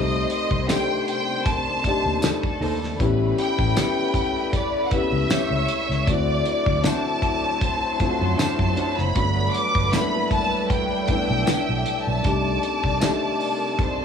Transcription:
Already playing: fingered electric bass C2, string section C3 D#3 G3 A3, grand piano A3 C4 D#4 G4, violin section C5 D#5 C6
0.30 violin section D#5, closed hi-hat
0.51 fingered electric bass C2, kick
0.67 grand piano A3 D4 D#4 G4, clean electric guitar D#4 A4 C5, violin section G5, snare, closed hi-hat, tambourine
1.08 violin section G5, closed hi-hat
1.46 violin section A5, kick, closed hi-hat
1.84 grand piano A3 D4 D#4 G4, muted fingered electric bass stroke, kick, closed hi-hat
2.05 fingered electric bass D#2
2.22 clean electric guitar D#4 A4 C5, violin section A4 A5, snare, closed hi-hat, tambourine
2.43 muted fingered electric bass stroke, kick
2.60 fingered electric bass D#2, clean electric guitar D#4 A4 C5, open hi-hat
2.84 snare
2.99 fingered electric bass A1, string section C#3, grand piano B3 C#4 E4 G4, violin section B4 B5, kick, closed hi-hat
3.38 violin section G5, closed hi-hat
3.59 fingered electric bass A1, kick
3.75 grand piano B3 C#4 E4 G4, clean electric guitar E4 G4 C#5, snare, closed hi-hat, tambourine
4.14 kick, closed hi-hat
4.53 violin section D5, kick, closed hi-hat
4.85 violin section F#5
4.91 grand piano B3 C#4 E4 G4, violin section E5, muted fingered electric bass stroke, kick, closed hi-hat
5.12 fingered electric bass C#2
5.30 clean electric guitar E4 G4 C#5, violin section C#5 C#6, snare, closed hi-hat, tambourine
5.50 fingered electric bass C#2
5.68 closed hi-hat
5.89 fingered electric bass C#2, snare
6.07 fingered electric bass D2, string section D3 F#3 C4 E4, grand piano A3 C4 E4 F#4, violin section D5 D6, kick, closed hi-hat
6.45 closed hi-hat
6.66 fingered electric bass D2, kick
6.84 grand piano A3 C4 E4 F#4, clean electric guitar D4 F#4 C5, violin section A5, snare, closed hi-hat, tambourine
7.22 kick, closed hi-hat
7.61 violin section C5 C6, kick, closed hi-hat
7.99 grand piano A3 C4 E4 F4, muted fingered electric bass stroke, kick, closed hi-hat
8.08 grand piano F#4
8.21 fingered electric bass F#2
8.38 clean electric guitar D4 F#4 C5, violin section A5, snare, closed hi-hat, tambourine
8.59 fingered electric bass F#2, kick
8.77 clean electric guitar D4 F#4 C5, closed hi-hat
8.97 fingered electric bass F#1, violin section B5, snare
9.14 fingered electric bass G1, string section G3 A4 B4 D5, grand piano A3 B3 D4 F#4, violin section B4 B5, kick, closed hi-hat
9.54 violin section D6, closed hi-hat
9.75 fingered electric bass G1, kick
9.92 grand piano A3 A#3 D4 E4, clean electric guitar D4 F#4 B4, violin section B5, snare, closed hi-hat, tambourine
10.00 grand piano B3
10.31 violin section A5, kick, closed hi-hat
10.70 violin section G5, kick, closed hi-hat
11.07 grand piano A3 B3 D4 E4, violin section E5 E6, muted fingered electric bass stroke, kick, closed hi-hat
11.30 fingered electric bass B1
11.46 clean electric guitar D4 F#4 B4, snare, closed hi-hat, tambourine
11.69 fingered electric bass B1
11.86 closed hi-hat
12.07 fingered electric bass B1, violin section A5
12.23 fingered electric bass C2, string section C3 D#3 G3 A3, grand piano A3 D4 D#4 G4, violin section D5 D6, kick, closed hi-hat
12.63 closed hi-hat
12.83 fingered electric bass C2, kick
13.00 grand piano A3 D4 D#4 G4, clean electric guitar D#4 A4 C5, snare, closed hi-hat, tambourine
13.40 open hi-hat
13.79 violin section C5 C6, kick, closed hi-hat

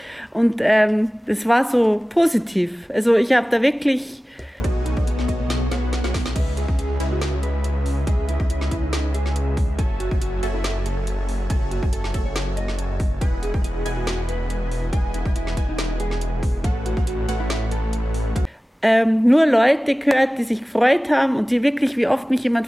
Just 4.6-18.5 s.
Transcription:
Already playing: ambient pad C#3 A3
4.64 detuned saw bass B1, ambient pad F#3 D#4, supersaw synth B3 F#4 G#4 A4 C#5 D#5, clean electric guitar F#4, synth pluck D#5, kick, closed hi-hat
4.86 clean electric guitar D#4, closed hi-hat
4.97 detuned saw bass B1, supersaw synth B3 F#4 G#4 A4 C#5 D#5, synth pluck D#5, kick
5.07 clean electric guitar B3, closed hi-hat
5.19 snare
5.28 detuned saw bass B1, supersaw synth B3 F#4 G#4 A4 C#5 D#5, synth pluck D#5, kick, closed hi-hat
5.40 clean electric guitar B3
5.50 snare, closed hi-hat
5.71 detuned saw bass B1, supersaw synth B3 F#4 G#4 A4 C#5 F#5, clean electric guitar B3, synth pluck F#5, snare, closed hi-hat
5.93 snare, closed hi-hat
6.04 detuned saw bass B1, supersaw synth B3 F#4 G#4 A4 C#5 F#5, synth pluck F#5, snare
6.14 kick, snare, open hi-hat
6.26 snare
6.36 detuned saw bass C#2, supersaw synth C#4 G#4 B4 D#5 E5, clean electric guitar B4, synth pluck E5, kick, closed hi-hat, crash
6.57 clean electric guitar G#4, closed hi-hat
6.68 detuned saw bass C#2, supersaw synth C#4 G#4 B4 D#5 E5, synth pluck E5, kick
6.79 clean electric guitar G#4, closed hi-hat
7.00 detuned saw bass C#2, supersaw synth C#4 G#4 B4 D#5 E5, synth pluck E4, closed hi-hat
7.12 clean electric guitar F#4
7.22 snare, closed hi-hat
7.43 clean electric guitar B4, closed hi-hat
7.64 closed hi-hat
7.86 open hi-hat
8.07 detuned saw bass C#2, supersaw synth C#4 G#4 B4 D#5 E5, clean electric guitar G#4, synth pluck E5, kick, closed hi-hat
8.29 clean electric guitar E4, closed hi-hat
8.40 detuned saw bass C#2, supersaw synth C#4 G#4 B4 D#5 E5, synth pluck E5, kick
8.50 clean electric guitar E4, closed hi-hat
8.61 snare
8.71 detuned saw bass C#2, supersaw synth C#4 G#4 B4 D#5 E5, synth pluck E4, kick, closed hi-hat
8.83 clean electric guitar D#4
8.93 snare, closed hi-hat
9.14 clean electric guitar G#4, closed hi-hat
9.26 snare
9.36 closed hi-hat
9.57 kick, open hi-hat
9.79 detuned saw bass F#1, supersaw synth F#4 C#5 E5 G#5 A5, clean electric guitar A4, synth pluck A5, kick, closed hi-hat
10.00 clean electric guitar F#4, closed hi-hat
10.11 detuned saw bass F#1, supersaw synth F#4 C#5 E5 G#5 A5, synth pluck A5, kick
10.21 clean electric guitar F#4, closed hi-hat
10.43 detuned saw bass F#1, supersaw synth F#4 C#5 E5 G#5 A5, synth pluck A4, closed hi-hat
10.54 clean electric guitar E4
10.64 snare, closed hi-hat
10.86 clean electric guitar A4, closed hi-hat
11.07 closed hi-hat
11.29 open hi-hat
11.50 detuned saw bass F#1, supersaw synth F#4 C#5 E5 G#5 A5, clean electric guitar A4, synth pluck A5, kick, closed hi-hat
11.71 clean electric guitar F#4, closed hi-hat
11.83 detuned saw bass F#1, supersaw synth F#4 C#5 E5 G#5 A5, synth pluck A5, kick
11.93 clean electric guitar A4, closed hi-hat
12.04 snare
12.14 detuned saw bass F#1, supersaw synth F#4 C#5 E5 G#5 A5, synth pluck A4, kick, closed hi-hat
12.26 clean electric guitar C#5
12.36 snare, closed hi-hat
12.57 clean electric guitar D#5, closed hi-hat
12.68 snare
12.79 closed hi-hat
13.00 kick, open hi-hat
13.21 detuned saw bass E1, supersaw synth E4 B4 D#5 F#5 G#5, clean electric guitar B4, synth pluck G#5, kick, closed hi-hat
13.43 clean electric guitar G#4, closed hi-hat
13.54 detuned saw bass E1, supersaw synth E4 B4 D#5 F#5 G#5, synth pluck G#5, kick
13.64 clean electric guitar G#4, closed hi-hat
13.85 detuned saw bass E1, supersaw synth E4 B4 D#5 F#5 G#5, synth pluck G#5, closed hi-hat
13.97 clean electric guitar F#4
14.07 snare, closed hi-hat
14.29 clean electric guitar B4, closed hi-hat
14.50 closed hi-hat
14.72 open hi-hat
14.93 detuned saw bass E1, supersaw synth E4 B4 D#5 F#5 G#5, clean electric guitar G#4, synth pluck G#5, kick, closed hi-hat
15.14 clean electric guitar E4, closed hi-hat
15.25 detuned saw bass E1, supersaw synth E4 B4 D#5 F#5 G#5, synth pluck G#5, kick
15.36 clean electric guitar E4, closed hi-hat
15.47 snare
15.57 detuned saw bass E1, supersaw synth E4 B4 D#5 F#5 G#5, synth pluck G#5, kick, closed hi-hat
15.69 clean electric guitar D#4
15.79 snare, closed hi-hat
16.00 clean electric guitar G#4, closed hi-hat
16.11 snare
16.21 closed hi-hat
16.43 kick, open hi-hat
16.64 detuned saw bass A1, supersaw synth A3 A4 B4 C#5 F#5, clean electric guitar A4, synth pluck F#5, kick, closed hi-hat
16.86 clean electric guitar F#4, closed hi-hat
16.97 detuned saw bass A1, supersaw synth A3 A4 B4 C#5 F#5, synth pluck F#5, kick
17.07 clean electric guitar F#4, closed hi-hat
17.28 detuned saw bass A1, supersaw synth A3 A4 B4 C#5 F#5, synth pluck F#5, closed hi-hat
17.40 clean electric guitar E4
17.50 snare, closed hi-hat
17.71 clean electric guitar A4, closed hi-hat
17.93 closed hi-hat
18.14 open hi-hat
18.36 detuned saw bass A1, supersaw synth A3 A4 B4 C#5 F#5, clean electric guitar F#4, synth pluck F#5, kick, closed hi-hat

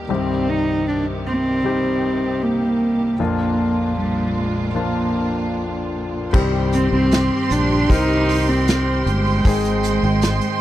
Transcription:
Already playing: grand piano G3 A#3 D#4 G4, string section G4
0.09 grand piano C2 G2 D#3 G3 C4 G4, string section C3 D#3 C4, cello C4
0.49 cello D#4
0.88 cello D4
1.27 cello C4
1.64 grand piano G3 C4 D#4 G4
2.43 cello A#3
3.19 grand piano A#1 F2 F3 A#3 D4 F4, string section A#2 A#3 D4 F4, cello A#3
3.98 cello G3
4.38 cello G#3
4.75 grand piano F3 A#3 D4 F4, cello A#3
6.33 fretless electric bass C2, grand piano G2 D#3 G3 C4 G4, string section G4 C5 G5 C6, kick, crash
6.72 cello C4, hi-hat pedal, open hi-hat
6.93 fretless electric bass C2, cello C4
7.11 snare, hi-hat pedal, open hi-hat
7.50 fretless electric bass A#1, cello D4, hi-hat pedal, open hi-hat
7.89 fretless electric bass C2, grand piano C4 D#4 G4 A#4, cello D#4, kick, hi-hat pedal, open hi-hat
8.29 hi-hat pedal, open hi-hat
8.49 cello C4
8.68 snare, hi-hat pedal, open hi-hat
9.06 fretless electric bass G1, cello G#3, hi-hat pedal, open hi-hat
9.26 open hi-hat
9.45 fretless electric bass G#1, grand piano G#2 D#3 G#3 C4 D#4 G#4, string section G#3 C6, kick, hi-hat pedal, open hi-hat
9.64 hi-hat pedal
9.83 hi-hat pedal, open hi-hat
10.03 fretless electric bass G#1, open hi-hat
10.22 snare, hi-hat pedal, open hi-hat
10.41 hi-hat pedal

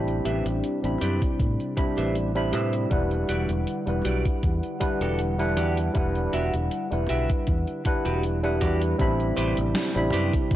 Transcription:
Already playing: fingered electric bass A1, ambient pad C3 D4 G4, tine electric piano G3 C4 D4 E4 B5
0.08 closed hi-hat
0.25 fingered electric bass A1, clean electric guitar G4 B4 C5 E5, closed hi-hat
0.46 fingered electric bass A1, closed hi-hat
0.64 closed hi-hat
0.82 fingered electric bass A1, tine electric piano G3 C4 D4 E4 B5, closed hi-hat
1.01 fingered electric bass F#2, clean electric guitar G4 B4 C5 D5, closed hi-hat
1.22 kick, closed hi-hat
1.40 fingered electric bass A2, kick, closed hi-hat
1.60 closed hi-hat
1.76 tine electric piano G3 C4 D4 E4 B5, muted clean electric guitar stroke, kick, closed hi-hat
1.97 fingered electric bass A1, clean electric guitar G4 B4 C5 E5, closed hi-hat
2.15 closed hi-hat
2.35 tine electric piano G3 C4 D4 E4 B5, closed hi-hat
2.52 fingered electric bass A2, clean electric guitar G4 B4 C5 E5, closed hi-hat
2.73 closed hi-hat
2.90 fingered electric bass E1, ambient pad D3 G3 F#5, tine electric piano G3 D4 E4 B4 F#5, kick, closed hi-hat
3.11 closed hi-hat
3.29 fingered electric bass E1, clean electric guitar F#4 G4 D5, closed hi-hat
3.49 fingered electric bass E1, closed hi-hat
3.67 closed hi-hat
3.86 fingered electric bass E1, tine electric piano G3 D4 E4 B4 F#5, closed hi-hat
4.05 fingered electric bass B1, clean electric guitar F#4 G4 D5, closed hi-hat
4.26 kick, closed hi-hat
4.43 fingered electric bass E2, kick, closed hi-hat
4.63 closed hi-hat
4.80 tine electric piano G3 D4 E4 B4 F#5, muted clean electric guitar stroke, kick, closed hi-hat
5.01 fingered electric bass E1, clean electric guitar F#4 G4 A4, closed hi-hat
5.19 closed hi-hat
5.38 tine electric piano G3 D4 E4 B4 F#5, closed hi-hat
5.57 fingered electric bass E2, clean electric guitar F#4 G4 D5, closed hi-hat
5.77 closed hi-hat
5.94 fingered electric bass E1, tine electric piano G3 D4 E4 B4 F#5, kick, closed hi-hat
6.15 closed hi-hat
6.33 fingered electric bass E1, clean electric guitar F#4 G4 E5, closed hi-hat
6.54 fingered electric bass E1, closed hi-hat
6.71 closed hi-hat
6.90 fingered electric bass E1, tine electric piano G3 D4 E4 B4 F#5, closed hi-hat
7.09 fingered electric bass B1, clean electric guitar F#4 G4 E5, closed hi-hat
7.30 kick, closed hi-hat
7.47 fingered electric bass E2, kick, closed hi-hat
7.67 closed hi-hat
7.85 tine electric piano G3 D4 E4 B4 F#5, muted clean electric guitar stroke, kick, closed hi-hat
8.05 fingered electric bass E1, clean electric guitar F#4 G4 B4, closed hi-hat
8.23 closed hi-hat
8.43 tine electric piano G3 D4 E4 B4 F#5, closed hi-hat
8.61 fingered electric bass E2, clean electric guitar F#4 G4 D5, kick, closed hi-hat
8.82 closed hi-hat
8.98 fingered electric bass A1, ambient pad C3 D4 G4, tine electric piano G3 C4 D4 E4 B5, kick, closed hi-hat
9.20 closed hi-hat
9.37 fingered electric bass A1, clean electric guitar G4 B4 C5 D5, closed hi-hat
9.57 fingered electric bass A1, closed hi-hat
9.75 snare, closed hi-hat
9.95 fingered electric bass A1, tine electric piano G3 C4 D4 E4 B5, closed hi-hat
10.12 fingered electric bass F#2, clean electric guitar G4 B4 C5 D5, closed hi-hat
10.33 kick, closed hi-hat
10.51 kick, closed hi-hat

